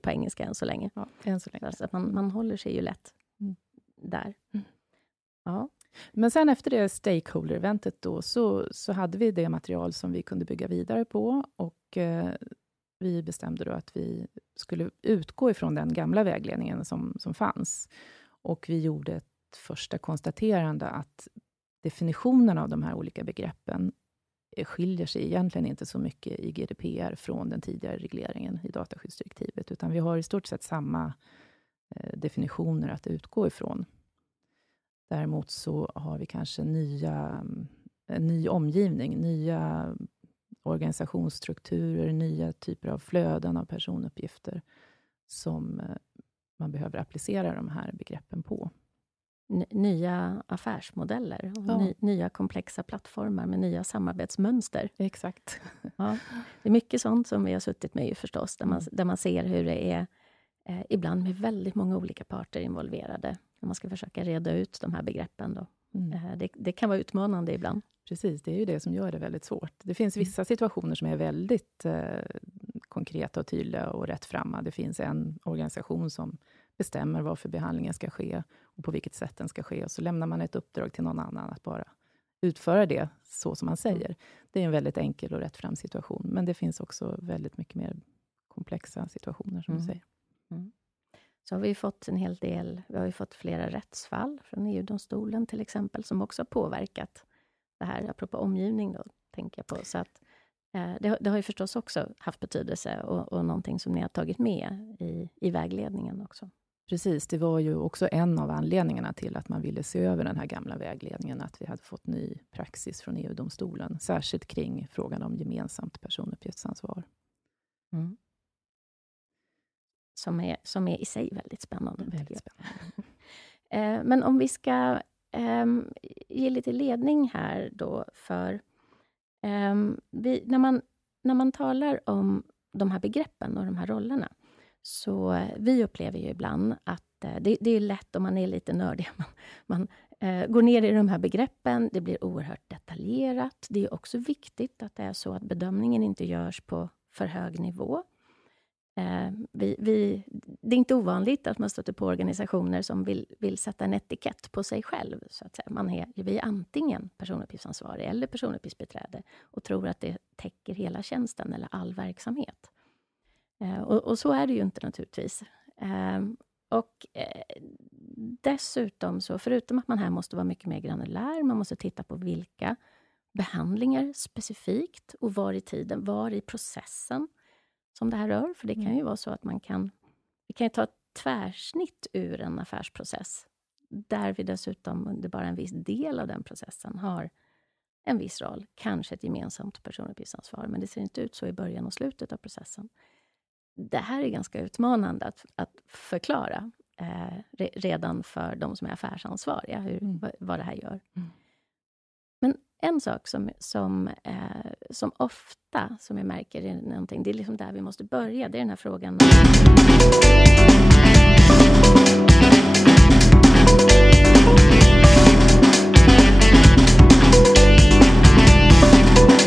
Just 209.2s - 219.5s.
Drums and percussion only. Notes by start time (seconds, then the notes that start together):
209.20 snare, closed hi-hat
209.31 kick, closed hi-hat
209.44 snare
209.54 closed hi-hat
209.66 kick
209.77 snare, closed hi-hat
209.88 snare
210.00 closed hi-hat
210.12 closed hi-hat
210.22 closed hi-hat
210.46 kick, closed hi-hat
210.57 closed hi-hat
210.68 snare, closed hi-hat
210.91 kick, closed hi-hat
211.04 snare
211.14 kick, closed hi-hat
211.37 kick, open hi-hat
211.50 snare
211.60 snare, closed hi-hat
211.73 snare
211.84 closed hi-hat
211.95 snare
212.06 closed hi-hat
212.29 kick, closed hi-hat
212.41 snare
212.52 snare, closed hi-hat
212.74 closed hi-hat
212.87 snare
212.97 kick, closed hi-hat
213.09 snare
213.21 closed hi-hat
213.32 kick
213.43 snare, closed hi-hat
213.55 snare
213.67 closed hi-hat
213.79 closed hi-hat
213.89 closed hi-hat
214.13 kick, closed hi-hat
214.25 closed hi-hat
214.35 snare, closed hi-hat
214.58 kick, closed hi-hat
214.70 snare
214.81 kick, closed hi-hat
215.04 kick, open hi-hat
215.16 snare
215.26 snare, closed hi-hat
215.39 snare
215.48 closed hi-hat
215.62 snare
215.73 closed hi-hat
215.96 kick, closed hi-hat
216.07 snare
216.18 snare, closed hi-hat
216.41 closed hi-hat
216.53 snare
216.64 kick, closed hi-hat
216.77 snare
216.87 closed hi-hat
216.99 kick
217.10 snare, closed hi-hat
217.22 snare
217.32 closed hi-hat
217.45 closed hi-hat
217.56 closed hi-hat
217.78 kick, closed hi-hat
217.91 closed hi-hat
218.01 snare, closed hi-hat
218.24 kick, closed hi-hat
218.37 snare
218.47 kick, closed hi-hat
218.70 kick, open hi-hat
218.82 snare
218.93 snare, closed hi-hat
219.05 snare
219.16 closed hi-hat
219.28 snare
219.39 closed hi-hat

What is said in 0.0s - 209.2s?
på engelska än så länge. Ja, än så länge. Så att man, man håller sig ju lätt mm. där. Mm. Ja. Men sen efter det stakeholder-eventet då, så, så hade vi det material som vi kunde bygga vidare på och eh, vi bestämde då att vi skulle utgå ifrån den gamla vägledningen som, som fanns. Och vi gjorde ett första konstaterande att definitionen av de här olika begreppen eh, skiljer sig egentligen inte så mycket i GDPR från den tidigare regleringen i dataskyddsdirektivet, utan vi har i stort sett samma eh, definitioner att utgå ifrån. Däremot så har vi kanske nya, en ny omgivning, nya organisationsstrukturer, nya typer av flöden av personuppgifter, som eh, man behöver applicera de här begreppen på. nya affärsmodeller, och ja. ny, nya komplexa plattformar med nya samarbetsmönster. Exakt. Ja, det är mycket sånt som vi har suttit med förstås, där man, mm. där man ser hur det är, eh, ibland med väldigt många olika parter involverade när man ska försöka reda ut de här begreppen. Då. Mm. Eh, det, det, kan vara utmanande ibland. Precis, det är ju det som gör det väldigt svårt. Det finns mm. vissa situationer som är väldigt eh, konkreta och tydliga och rättframma. Det finns en organisation som bestämmer varför behandlingen ska ske och på vilket sätt den ska ske. Och så lämnar man ett uppdrag till någon annan att bara utföra det så som man säger. Mm. Det är en väldigt enkel och rättfram situation, men det finns också väldigt mycket mer komplexa situationer, som mm. du säger. Mm. Så har vi fått en hel del, vi har ju fått flera rättsfall från EU-domstolen till exempel, som också har påverkat det här, apropå omgivning då, tänker jag på. Så att, eh, det, det, har ju förstås också haft betydelse och, och någonting som ni har tagit med i, i vägledningen också. Precis, det var ju också en av anledningarna till att man ville se över den här gamla vägledningen, att vi hade fått ny praxis från EU-domstolen, särskilt kring frågan om gemensamt personuppgiftsansvar. Mm. Som, är, som är i sig väldigt spännande. Väldigt spännande. Eh, men om vi ska um, ge lite ledning här då för um, vi, när, man, när man talar om de här begreppen och de här rollerna, så eh, vi upplever ju ibland att eh, det, det, är lätt om man är lite nördig. Man, man eh, går ner i de här begreppen, det blir oerhört detaljerat. Det är också viktigt att det är så att bedömningen inte görs på för hög nivå. Eh, vi, vi, det är inte ovanligt att man stöter på organisationer som vill, vill sätta en etikett på sig själv. Så att säga. Man är, vi är antingen personuppgiftsansvarig eller personuppgiftsbiträde och tror att det täcker hela tjänsten eller all verksamhet. Eh, och, och, så är det ju inte naturligtvis. Ehm, och eh, dessutom, så förutom att man här måste vara mycket mer granulär, man måste titta på vilka behandlingar specifikt och var i tiden, var i processen som det här rör. För det kan ju mm. vara så att man kan, vi kan ta ett tvärsnitt ur en affärsprocess, där vi dessutom under bara en viss del av den processen har en viss roll, kanske ett gemensamt personuppgiftsansvar, men det ser inte ut så i början och slutet av processen det här är ganska utmanande att, att förklara eh, re, redan för de som är affärsansvariga, hur, mm. vad, vad, det här gör. Mm. En sak som, som, eh, som ofta, som jag märker, är någonting, det är liksom där vi måste börja, det är den här frågan